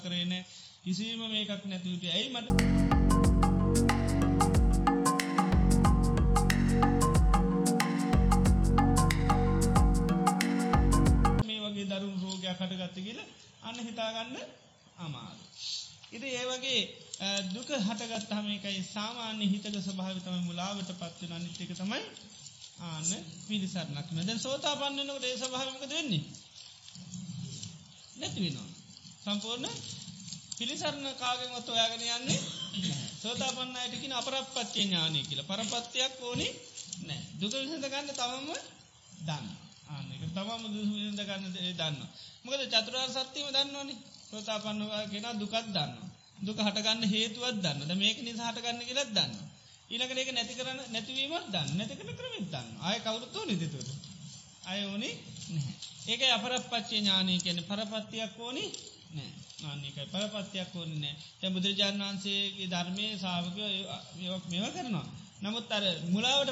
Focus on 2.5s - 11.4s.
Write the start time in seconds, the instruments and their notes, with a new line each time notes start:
Already playing: fretless electric bass F#1, analog synth pad E3 C#4 F#4 A#4 E5
2.51 analog synth pad E4
2.59 kalimba A#3, finger snap, shaker
2.78 shaker
2.91 fretless electric bass F#1, kalimba C#4, kick, low woodblock
3.10 kalimba E3, shaker
3.24 kick, shaker
3.43 kalimba F#3, low woodblock, shaker
3.73 kalimba A#3, analog synth pad F#5, shaker
3.89 kalimba E3, finger snap, low woodblock, shaker
4.08 shaker
4.22 kalimba F#3
4.41 low woodblock, shaker
4.55 kalimba A#3, kick, shaker
4.73 shaker
4.87 kalimba C#4, low woodblock
5.06 kalimba E3, shaker
5.20 finger snap, shaker
5.38 kalimba F#3, low woodblock, shaker
5.52 fretless electric bass F#1, kick
5.71 kalimba A#3, shaker
5.85 kalimba E3, kick, low woodblock, shaker
6.04 shaker
6.17 kalimba F#3, kick
6.36 low woodblock, shaker
6.50 kalimba A#3, finger snap, shaker
6.69 shaker
6.82 kalimba C#4, low woodblock
7.01 kalimba E3, shaker
7.15 kick, shaker
7.34 kalimba F#3, low woodblock, shaker
7.66 kalimba A#3, shaker
7.80 kalimba E3, finger snap, low woodblock, shaker
7.99 shaker
8.13 fretless electric bass F#1, kalimba F#3, kick
8.32 low woodblock, shaker
8.46 kalimba A#3, kick, shaker
8.65 shaker
8.78 kalimba C#4, low woodblock
8.97 kalimba E3, shaker
9.11 finger snap, shaker
9.30 kalimba F#3, low woodblock, shaker
9.62 kalimba A#3, shaker
9.76 kalimba E3, kick, low woodblock, shaker
9.95 shaker
10.09 kalimba F#3
10.27 low woodblock, shaker
10.41 kalimba A#3, finger snap, shaker
10.60 shaker
10.73 fretless electric bass F#1, kalimba C#4, kick, low woodblock
10.92 kalimba E3, shaker
11.06 kick, shaker
11.25 kalimba F#3, low woodblock, shaker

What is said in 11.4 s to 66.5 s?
මේ වගේ දරුණු රෝගයක් කටගත්ත කියල අන්න හිතාගන්න අමාරු. ඉති ඒ වගේ දුක හටගත්තහම එකයි සාමාන්‍ය හිතක ස්භාවිතම මුලාවට පත්වන අනිත්්‍යක තමයි ආන්න පිරිසරනක්න දැන් සෝතා පන්නනකට ඒ සභාවක දෙන්නේ නැතිවෙනවා සම්පූර්ණ පිළිසරණ කාගෙන්වත් ඔයාගෙන යන්නේ සෝතා පන්න අයටකින අපරපත්තිය ඥානය කියලා. පරපත්තියක් ඕනි නෑ දුක විසඳ ගන්න තමම දන්න ආනක තමම දුවිසඳ ගන්න දන්න මොකද චතුරාර් සත්‍යීම දන්නවනේ. සෝතා පන්නවා කෙන දුකත් දන්න දුක හටගන්න හේතුවත් දන්න ද මේක නිසා හටගන්න කියලත් දන්න ඊළඟට ඒක නැති කරන්න නැතිවීමත් දන්න නැතිකන ක්‍රමිත් දන්න අය කවුරුත්තෝ නිතිතුර අය ඕනි ඒක අපරපච්චේ ඥානය කියන පරපත්තියක් ඕනි නෑ ආන්නේකයි පරපත්තියක් ඕන්න නෑ. තැ බුදුරජාණන් වහන්සේගේ ධර්මය සාාවක මෙව කරනවා. නමුත් අර මුලාවට